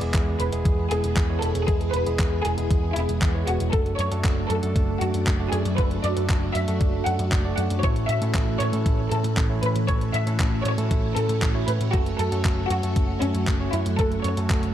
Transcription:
Already playing: E3 G#3 B3 G#4 D5
0.01 E1 G#3 B3 E4 G#4, closed hi-hat
0.14 E2, kick, clap, closed hi-hat
0.40 E1 B4, closed hi-hat
0.52 E1 G#3 B3 E4 G#4, closed hi-hat
0.65 E2, kick, closed hi-hat
0.91 E1 G#3 B3 E4 G#4, closed hi-hat
1.04 E1, closed hi-hat
1.17 E2, kick, clap, closed hi-hat
1.30 G#3 B3 E4 C#5
1.42 E1 A4, closed hi-hat
1.55 E1, closed hi-hat
1.68 E2 G#3 B3 E4 G#4, kick, closed hi-hat
1.81 closed hi-hat
1.94 E1 B4, closed hi-hat
2.06 E1 G#3 B3 E4 G#4, closed hi-hat
2.19 E2, kick, clap, closed hi-hat
2.45 E1 G#4, closed hi-hat
2.58 E1 G#3 B3 E4 G#4, closed hi-hat
2.71 E2, kick, closed hi-hat
2.96 E1 G#3 B3 E4 G#4, closed hi-hat
3.09 E1, closed hi-hat
3.22 E2, kick, clap, closed hi-hat
3.35 G#3 B3 E4 C#5
3.47 E1 F#4, closed hi-hat
3.60 E1, closed hi-hat
3.73 F#1 F#3 A3 D4 F#4 A4, kick, closed hi-hat
3.86 closed hi-hat
3.99 F#2 C#5, closed hi-hat
4.11 F#2 A3 D4 F#4 A4, closed hi-hat
4.24 F#1, kick, clap, closed hi-hat
4.50 F#2 A4, closed hi-hat
4.63 F#2 A3 D4 F#4 A4, closed hi-hat
4.76 F#1, kick, closed hi-hat
5.01 F#2 A3 D4 F#4 A4, closed hi-hat
5.14 F#2, closed hi-hat
5.27 F#1, kick, clap, closed hi-hat
5.40 A3 D4 F#4 D5
5.53 F#2 G#4, closed hi-hat
5.65 F#2, closed hi-hat
5.78 F#1 A3 D4 F#4 A4 B4, kick, closed hi-hat
5.91 closed hi-hat
6.04 F#2 D5, closed hi-hat
6.17 F#2 A3 D4 F#4 A4, closed hi-hat
6.30 F#1, kick, clap, closed hi-hat
6.55 F#2 E5, closed hi-hat
6.68 F#2 A3 D4 F#4 A4, closed hi-hat
6.81 F#1, kick, closed hi-hat
7.06 F#2 A3 D4 F#4 A4 F#5, closed hi-hat
7.19 F#2, closed hi-hat
7.32 F#1, kick, clap, closed hi-hat
7.45 A3 D4 F#4 D5
7.58 F#2 F#5, closed hi-hat
7.70 F#2, closed hi-hat
7.83 A1 E3 A3 C#4 E4 A4 C#5, kick, closed hi-hat
7.96 closed hi-hat
8.09 A2 E5, closed hi-hat
8.22 A2 A3 C#4 E4 A4, closed hi-hat
8.35 A1, kick, clap, closed hi-hat
8.60 A2 C#5, closed hi-hat
8.73 A2 A3 C#4 E4 A4, closed hi-hat
8.86 A1, kick, closed hi-hat
9.11 A2 A3 C#4 E4 A4, closed hi-hat
9.24 A2, closed hi-hat
9.37 A1, kick, clap, closed hi-hat
9.50 A3 C#4 E4 C#5
9.63 A2 B4, closed hi-hat
9.75 A2, closed hi-hat
9.88 A1 A3 C#4 E4 A4 C#5, kick, closed hi-hat
10.01 closed hi-hat
10.14 A2 E5, closed hi-hat
10.27 A2 A3 C#4 E4 A4, closed hi-hat
10.40 A1, kick, clap, closed hi-hat
10.65 A2 C#5, closed hi-hat
10.78 A2 A3 C#4 E4 A4, closed hi-hat
10.91 A1, kick, closed hi-hat
11.16 A2 A3 C#4 E4 A4, closed hi-hat
11.29 A2, closed hi-hat
11.42 A1, kick, clap, closed hi-hat
11.55 A3 C#4 E4 C#5
11.68 A2 B4, closed hi-hat
11.81 A2, closed hi-hat
11.93 F#1 F#3 A3 C#4 F#4 A4, kick, closed hi-hat
12.06 closed hi-hat
12.19 F#2 A4, closed hi-hat
12.32 F#2 A3 C#4 F#4 A4, closed hi-hat
12.45 F#1, kick, clap, closed hi-hat
12.70 F#2 F#4, closed hi-hat
12.83 F#2 A3 C#4 F#4 A4, closed hi-hat
12.96 F#1, kick, closed hi-hat
13.22 F#2 A3 C#4 F#4 A4, closed hi-hat
13.35 F#2, closed hi-hat
13.47 F#1, kick, clap, closed hi-hat
13.60 A3 C#4 F#4 C#5
13.73 F#2 E4, closed hi-hat
13.86 F#2, closed hi-hat
13.99 F#1 A3 C#4 F#4 A4, kick, closed hi-hat
14.12 closed hi-hat
14.24 F#2 C#5, closed hi-hat
14.37 F#2 A3 C#4 F#4 A4, closed hi-hat
14.50 F#1, kick, clap, closed hi-hat
14.63 closed hi-hat

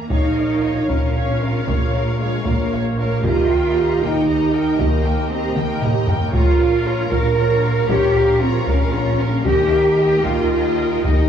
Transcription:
Already playing: A#3 A#5
0.10 A#1 A#3 D#4 F4 A#4 C#5 F5, taiko
0.36 A#4 C#5 F5
0.62 C#5 F5
0.88 A#1 C#4 A#4 C#5 F5, taiko
1.15 C#5 F5
1.41 A#4 C#5 F5
1.66 A#1 A#3 C#5 F5, taiko
1.93 A#4 C#5 F5
2.19 G#3 C#5 F5
2.45 A#1 A#3 A#4 C#5 F5, taiko
2.72 C#5 F5
2.98 A#4 C#5 F5
3.24 D#2 F4 G4 D#5 A#5, taiko
3.51 A#4 G5
3.76 G4 D#5 A#5
4.02 D#2 D#4 A#4 G5, taiko
4.28 G4 D#5 A#5
4.53 A#4 G5
4.79 D#2 A#3 G4 D#5 A#5, taiko
5.04 A#4 G5
5.31 C4 G4 D#5 A#5
5.56 D#2 A#3 A#4 G5, taiko mid
5.82 G4 D#5 A#5, taiko low-mid
6.07 A#4 G5, taiko low
6.32 A#1 A#2 A#3 F4 A#4 C#5 A#5, taiko
6.59 A#4 F5
6.86 F4 C#5 A#5
7.11 A#1 A#4 F5, taiko
7.37 F4 C#5 A#5
7.63 A#4 F5
7.88 A#1 F4 G4 C#5 A#5, taiko
8.14 A#4 F5
8.41 C4 F4 C#5 A#5
8.66 A#1 C#4 A#4 F5, taiko
8.93 F4 C#5 A#5
9.20 A#4 F5
9.46 D#2 D#4 G4 D#5 G5, taiko
9.72 A#4 D#5 G5
9.98 G4 D#5 G5
10.24 D#2 F4 A#4 D#5 G5, taiko
10.51 G4 D#5 G5
10.77 A#4 D#5 G5
11.04 D#2 D#4 G4 D#5 G5, taiko

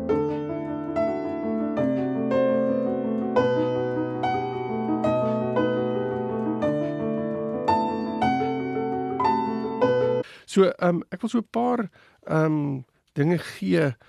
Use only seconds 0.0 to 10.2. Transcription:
Already playing: E2 E3 A3 C4 G4
0.09 D3 A4
0.28 D4
0.49 E4
0.68 D4
0.88 E4
0.96 E5
1.07 F#4
1.25 E4
1.43 A3
1.60 D4
1.77 C3 D5
1.97 F#4
2.15 A3
2.31 F#4 C5
2.49 A3
2.68 B3
2.86 F#4
3.04 A3
3.21 F#4
3.36 B2 B4
3.56 D#4
3.75 F#4
3.96 D#4
4.14 F#4
4.23 F#5
4.34 G4
4.53 F#4
4.69 A3
4.88 D#4
5.04 B2 D#5
5.21 A3
5.41 F#4
5.56 D#4 B4
5.76 F#4
5.95 G4
6.11 F#4
6.29 A3
6.45 D#4
6.62 D3 D5
6.81 E4
6.99 A3
7.17 E4
7.34 A3
7.53 B3
7.68 E4 A5
7.88 A3
8.06 E4
8.22 C3 F#5
8.40 A4
8.59 F#4
8.75 A4
8.92 F#4
9.10 G4
9.20 B5
9.24 F#4 A5
9.46 A3
9.64 A4
9.81 B2 B4
10.01 A4
10.20 D#4

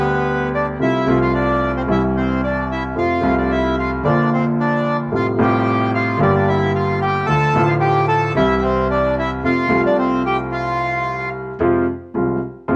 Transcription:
Already playing: D2 D3 G3 B3 G4
0.00 B3 B4
0.54 D4 D5
0.79 C2 C3 F3 A3 E4 F4 E5
1.06 C2 C3 F3 A3 F4
1.22 F4 F5
1.34 D4 D5
1.77 C4 C5
1.88 C2 C3 E3 G3 E4 E5
2.17 C4 C5
2.44 D4 D5
2.71 E4 E5
2.96 F2 C3 F3 A3 F4 F5
3.21 C2 C3 F3 A3 F4
3.38 D4 D5
3.51 E4 E5
3.79 F4 F5
4.03 A#1 A#2 D3 F3 A#3 D4 D5
4.08 F4
4.33 C4 C5
4.60 D4 D5
5.12 A1 A2 C3 G3 A3 F4 F5
5.16 F4
5.37 A1 A2 C3 G3 A3
5.41 F4 G4 G5
5.95 F4 F5
6.17 G1 G2 D3 G3 A#3
6.21 D4 G4 D5
6.48 E4 E5
6.75 F4 F5
7.01 G4 G5
7.26 D2 D3 F3 A3 F4 A4 A5
7.54 A1 A2 D3 F3 A3 F4
7.67 F4 F5
7.80 G4 G5
8.08 A4 A5
8.35 C2 C3 E3 G3 E4 E5
8.39 E4
8.62 C4 C5
8.90 D4 D5
9.18 E4 E5
9.43 F2 C3 F3 A3 F4 F5
9.67 C2 C3 F3 A3 F4
9.85 D4 D5
9.98 C4 C5
10.25 G4 G5
10.52 F4 F5
11.59 F2 C3 F3 G#3 F4
12.14 C2 C3 F3 G#3 F4
12.68 F2 C3 F3 G#3 F4

